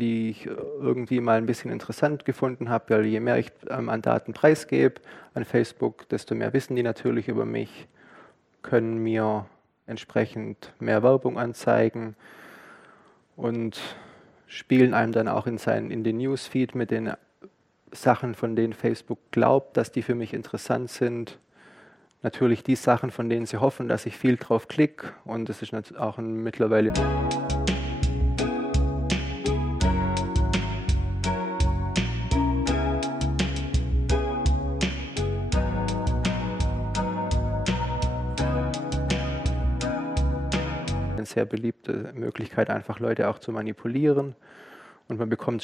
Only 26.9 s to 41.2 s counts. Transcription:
<<
  \new Staff \with { instrumentName = "Nylon-string guitar" } { \time 4/4 \key cis \dorian \tempo 4 = 84 <cis b e' gis'>2 <cis b e' gis'>4. <b e' gis'>8 | <fis cis' e' ais'>2 <fis cis' e' ais'>4. <cis' e' ais'>8 | <cis b e' gis'>2 <cis b e' gis'>4. <b e' gis'>8 | <gis, fis b dis'>4 <gis, fis b dis'>4 <gis, fis b dis'>4 <gis, fis b dis'>4 |
<cis e b dis'>4 <cis e b dis'>4 <cis e b dis'>4 <cis e b dis'>4 | }
  \new Staff \with { instrumentName = "Fingered electric bass" } { \clef bass \time 4/4 \key cis \dorian cis,8 r16 cis,8. b,,8. r16 cis,4 cis,8 | fis,,8. gis,,8. fis,,8. r16 fis,,8 ais,,8 b,,8 | cis,8 r16 cis,8. b,,8. r16 cis,4 fis,,8 | gis,,8. ais,,8. gis,,8. r16 gis,,8 b,,8 b,,8 |
cis,8 r16 cis,8. b,,8. r16 cis,4 fis,,8 | }
  \new DrumStaff \with { instrumentName = "Drums" } \drummode { \time 4/4 hh8 hh16 hh16 <hh sn>8 <hh bd>16 bd16 hh8 <hh bd>8 <hh sn>8 hh8 | <hh bd>8 hh16 <hh bd>16 <hh sn>8 <hh bd>8 hh8 <hh bd>8 <hh sn>8 <hh bd>8 | hh8 hh16 hh16 <hh sn>16 hh16 <hh bd>16 bd16 <hh bd>8 <hh bd>8 <hh sn>8 hh8 | <hh bd>8 hh16 <hh bd>16 <hh sn>8 <hh bd>8 hh8 <hh bd>8 <hh sn>8 <hh bd>8 |
hh8 hh16 hh16 <hh sn>8 <hh bd>16 bd16 hh8 <hh bd>8 <hh sn>8 hh8 | }
>>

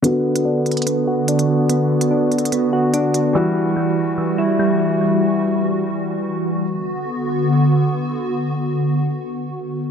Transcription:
<<
  \new Staff \with { instrumentName = "Synth keys" } { \time 4/4 \key b \minor \tempo 4 = 145 b4 d'4 b8 fis'8 d'4 | b4 d'4 b8 fis'8 d'4 | e4 g4 e8 e'8 g4~ | g2 r2 |
r1 | r1 | }
  \new Staff \with { instrumentName = "Analog synth pad" } { \time 4/4 \key b \minor << { fis'1~ | fis'1~ | fis'1~ | fis'1 |
<d b fis'>1~ | <d b fis'>1 | } \\ { <d b>1~ | <d b>1 | <e g>1~ | <e g>1 |
r1 | r1 | } >> }
  \new Staff \with { instrumentName = "Grand piano" } { \time 4/4 \key b \minor <d b fis'>1~ | <d b fis'>1 | <e g fis'>1~ | <e g fis'>1 |
r1 | r1 | }
  \new DrumStaff \with { instrumentName = "Drums" } \drummode { \time 4/4 hh8. hh16 r8 hh32 hh32 hh32 hh32 hh4 hh16 hh8. | hh8. hh16 \tuplet 3/2 { r16 r16 r16 hh16 hh16 hh16 } hh4 hh8 hh8 | r4 r4 r4 r4 | r4 r4 r4 r4 |
r4 r4 r4 r4 | r4 r4 r4 r4 | }
>>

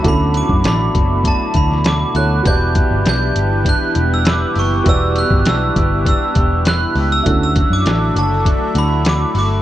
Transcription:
<<
  \new Staff \with { instrumentName = "Glockenspiel" } { \time 4/4 \key d \major \tempo 4 = 100 b''8 d'''8 b''4 a''8 b''8 d'''8 fis'''8 | g'''4 g'''4 fis'''8. e'''16 d'''8 cis'''8 | e'''8 fis'''8 e'''4 e'''4 fis'''8. e'''16~ | e'''16 e'''8 d'''8. a''4 b''8 d'''8 d'''8 | }
  \new Staff \with { instrumentName = "Upright piano" } { \time 4/4 \key d \major <cis' e' fis' a'>2.~ <cis' e' fis' a'>8 <e' fis' a' cis''>8 | <fis' g' b' d''>1 | <fis' g' b' d''>1 | <cis' e' fis' a'>1 | }
  \new Staff \with { instrumentName = "Clean electric guitar" } { \time 4/4 \key d \major <d d' fis'>8 fis'8 d'8 fis'8 d'8 fis'4 fis'8 | e8 g'8 d'8 g'8 d'8 g'8 b'8 g'8 | e8 g'8 d'8 g'8 d'8 g'8 b'8 g'8 | d8 fis'8 d'8 fis'8 d'8 fis'4 fis'8 | }
  \new Staff \with { instrumentName = "Analog synth pad" } { \clef bass \time 4/4 \key d \major << { <b, e'>1~ | <b, e'>1~ | <b, e'>1 | <d e'>1 | } \\ { <fis a>1 | <e g b>1~ | <e g b>1 | <fis a>1 | } >> }
  \new Staff \with { instrumentName = "Picked electric bass" } { \clef bass \time 4/4 \key d \major d,8. fis,16 a,,8 fis,,8. r16 d,4 d,8 | e,,8. g,,16 b,,8 g,,8. r16 e,,4 fis,,8 | e,,8. g,,16 b,,8 g,,8. r16 e,,4 cis,8 | d,8. fis,16 a,,8 fis,,8. r16 d,4 g,,8 | }
  \new DrumStaff \with { instrumentName = "Drums" } \drummode { \time 4/4 <hh bd>8 hh16 bd16 <hh sn>8 <hh bd>8 <hh bd>8 <hh bd>16 sn16 <hh sn>8 hh8 | <hh bd>8 <hh bd>8 <hh sn>8 hh8 <hh bd>8 hh8 <hh sn>8 hho8 | <hh bd>8 hh16 bd16 <hh sn>8 <hh bd>8 <hh bd>8 <hh bd>8 <hh sn>8 hho8 | <hh bd>8 <hh bd>8 <hh sn>8 hh8 <hh bd>8 hh8 <hh sn>8 hho8 | }
>>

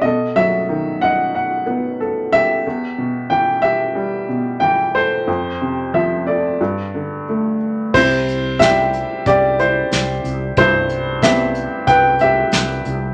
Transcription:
<<
  \new Staff \with { instrumentName = "Upright piano" } { \time 4/4 \key c \major \tempo 4 = 92 << { dis''8 e''4 fis''4. r8 e''8~ | e''4 g''8 e''4. g''8 c''8~ | c''4 e''8 d''4. r4 | c''4 e''4 d''8 c''4 r8 |
c''4 e''4 g''8 e''4 r8 | } \\ { a'4. dis''2 g'8~ | g'4. g'2 a'8~ | a'4. a'2 r8 | e'4 g'4 g'8 e'4 r8 |
e'4 g'4 b'8 g'4 r8 | } >> }
  \new Staff \with { instrumentName = "Upright piano" } { \clef bass \time 4/4 \key c \major b,8 fis8 dis4 fis''8 b8 a'4 | e,8 b,8 e4 g8 b,8 e4 | f,8 c8 f4 g,8 d8 a4 | c4 <g c' e'>2. |
g,4 <b c' e'>2. | }
  \new Staff \with { instrumentName = "Fretless electric bass" } { \clef bass \time 4/4 \key c \major r1 | r1 | r1 | c,2 c,4 c,8 c,8 |
c,2 c,4 c,8 c,8 | }
  \new DrumStaff \with { instrumentName = "Drums" } \drummode { \time 4/4 r4 r4 r4 r4 | r4 r4 r4 r4 | r4 r4 r4 r4 | <cymc bd>8 hh8 <hh bd sn>8 hh8 <hh bd>8 hh8 <hh sn>8 hh8 |
<hh bd>8 hh8 <hh bd sn>8 hh8 <hh bd>8 hh8 <hh sn>8 hh8 | }
>>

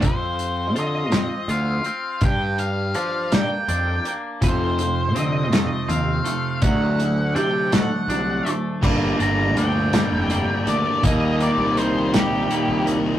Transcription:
<<
  \new Staff \with { instrumentName = "Lead electric guitar" } { \time 6/8 \key g \minor \tempo 4. = 55 c''4 ees''4 f''4 | g''8 f''4 g''4 r8 | c''4 ees''4 f''4 | fis''4 g''8 fis''4 r8 |
r8 bes''8 g''4. d''8 | ees''8 d''8 c''8 g'4 r8 | }
  \new Staff \with { instrumentName = "Clean electric guitar" } { \time 6/8 \key g \minor f,4 f'8 c'8 f'8 c'8 | g,4 d'8 bes8 d'8 bes8 | f,4 c'8 a8 c'8 a8 | d4 d'8 a8 d'8 a8 |
<d g bes d'>8 <d g bes d'>8 <d g bes d'>8 <d g bes d'>8 <d g bes d'>8 r8 | <ees g bes ees'>8 <ees g bes ees'>8 <ees g bes ees'>8 <ees g bes ees'>8 <ees g bes ees'>8 r8 | }
  \new Staff \with { instrumentName = "Distorted electric guitar" } { \clef bass \time 6/8 \key g \minor r2. | r2. | r2. | r2. |
<g, d g bes d'>2~ <g, d g bes d'>8 <g, d g bes d'>8 | <ees g bes ees'>2~ <ees g bes ees'>8 <ees g bes ees'>8 | }
  \new Staff \with { instrumentName = "Overdriven electric guitar" } { \clef bass \time 6/8 \key g \minor r2. | r2. | <f, c f>8 <f, c>8 <f, c>8 <f, c>8 <f, c>8 <f, c>8 | <d fis a>8 <d fis>8 <d fis>8 <d fis>8 <d fis>8 <d fis>8 |
<g, d g bes d'>2. | <ees g bes ees'>2. | }
  \new Staff \with { instrumentName = "Picked electric bass" } { \clef bass \time 6/8 \key g \minor f,4 d8 f,16 r16 d,8 r8 | g,4 f8 g,16 r16 f,8 r8 | f,4 d8 f,16 r16 ees,8 r8 | d,4 c8 d,16 r16 c,8 r8 |
g,,8 g,,8 d,8. f,,16 f,,16 r16 d,16 r16 | ees,8. c,4. c,8. | }
  \new DrumStaff \with { instrumentName = "Drums" } \drummode { \time 6/8 <hh bd>8 hh8 hh8 <hh sn>8 hh8 hh8 | <hh bd>8 hh8 hh8 <hh sn>8 hh8 hh8 | <hh bd>8 hh8 hh8 <hh sn>8 hh8 hh8 | <hh bd>8 hh8 hh8 <hh sn>8 hh8 hh8 |
<cymc bd>8 hh8 hh8 <hh sn>8 hh8 hh8 | <hh bd>8 hh8 hh8 <hh sn>8 hh8 hh8 | }
>>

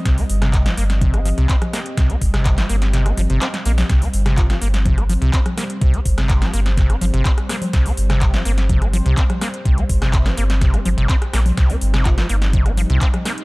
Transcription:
<<
  \new Staff \with { instrumentName = "FM electric piano" } { \time 4/4 \key c \minor \tempo 4 = 125 r1 | r1 | r4 f'16 f'16 r2 r8 | r1 |
r1 | r1 | r4 f'16 f'16 r2 r8 | }
  \new Staff \with { instrumentName = "Analog synth pad" } { \time 4/4 \key c \minor << { ees''1~ | ees''1 | c''1~ | c''1~ |
c''1~ | c''1 | ees'1 | } \\ { <g c'>1~ | <g c'>1~ | <g c'>1~ | <g c'>1~ |
<g c'>1~ | <g c'>1~ | <g c'>1 | } >> }
  \new Staff \with { instrumentName = "Acid bass" } { \clef bass \time 4/4 \key c \minor c16 c'16 r16 c8 f16 bes16 r16 c16 c'16 f16 c16 c'16 r16 bes16 r16 | c16 c'16 r16 c8 f16 bes16 r16 c16 c'16 f16 c16 c'16 r16 bes16 r16 | c16 c'16 r16 c8 f16 bes16 r16 c16 c'16 f16 c16 c'16 r16 bes16 r16 | c16 c'16 r16 c8 f16 bes16 r16 c16 c'16 f16 c16 c'16 r16 bes16 r16 |
c16 c'16 r16 c8 f16 bes16 r16 c16 c'16 f16 c16 c'16 r16 bes16 r16 | c16 c'16 r16 c8 f16 bes16 r16 c16 c'16 f16 c16 c'16 r16 bes16 r16 | c16 c'16 r16 c8 f16 bes16 r16 c16 c'16 f16 c16 c'16 r16 bes16 r16 | }
  \new Staff \with { instrumentName = "Sub bass" } { \clef bass \time 4/4 \key c \minor c,16 r16 g,,4 g,,4~ g,,16 c,16 r4 | c,16 r16 g,,4 g,,4 g,,16 g,,16 r8 bes,,16 r16 | c,16 r16 g,,4 g,,4~ g,,16 c,16 r4 | c,16 r16 g,,4 g,,4 g,,16 g,,16 r4 |
c,16 r16 g,,4 g,,4~ g,,16 c,16 r4 | c,16 r16 g,,4 g,,4 g,,16 g,,16 r8 bes,,16 r16 | c,16 r16 g,,4 g,,4~ g,,16 c,16 r4 | }
  \new DrumStaff \with { instrumentName = "Drums" } \drummode { \time 4/4 <hh bd sn>16 hho16 hho16 <hh ss sn>16 <hc hh bd ss>16 <hh sn>16 hho16 <hh sn>16 <cgl hh bd>16 <hh ss>16 <cgl hho>16 hh16 <hc hh bd>16 <cgl hh ss>16 <hho ss sn>16 hh16 | <hh bd sn>16 hh16 <hho bd>16 <hh ss sn>16 <hc hh bd ss>16 <hc hh sn>16 hho16 <hh sn>16 <hh sn>16 <hh ss>16 <cgl hho>16 hh16 <hc hh sn>16 <hh sn>16 hho16 <cgl hho sn>16 | <hh bd sn>16 hho16 hho16 <hh ss sn>16 <hc hh bd ss>16 <hh sn>16 hho16 <hh sn>16 <cgl hh bd>16 <hh ss>16 <cgl hho>16 hh16 <hc hh bd>16 <cgl hh ss>16 <hho ss sn>16 hh16 | <hh bd>16 hh16 <hho bd>16 <hh ss sn>16 <hc hh bd ss>16 <hc hh sn>16 hho16 <hh sn>16 <hh bd sn>16 <hh ss>16 <cgl hho>16 hh16 <hc hh bd>16 <hh ss>16 <hho ss sn>16 <cgl hho>16 |
<hh bd sn>16 hho16 hho16 <hh ss sn>16 <hc hh bd ss>16 <hh sn>16 hho16 <hh sn>16 <cgl hh bd>16 <hh ss>16 <cgl hho>16 hh16 <hc hh bd>16 <cgl hh ss>16 <hho ss sn>16 hh16 | <hh bd>16 hh16 <hho bd>16 <hh ss sn>16 <hc hh bd ss>16 <hc hh sn>16 hho16 <hh sn>16 <hh bd sn>16 <hh ss>16 <cgl hho>16 hh16 <hc hh bd>16 <hh ss>16 <hho ss sn>16 <cgl hho>16 | <hh bd sn>16 hho16 hho16 <hh ss sn>16 <hc hh bd ss>16 <hh sn>16 hho16 <hh sn>16 <cgl hh bd>16 <hh ss>16 <cgl hho>16 hh16 <hc hh bd>16 <cgl hh ss>16 <hho ss sn>16 hh16 | }
>>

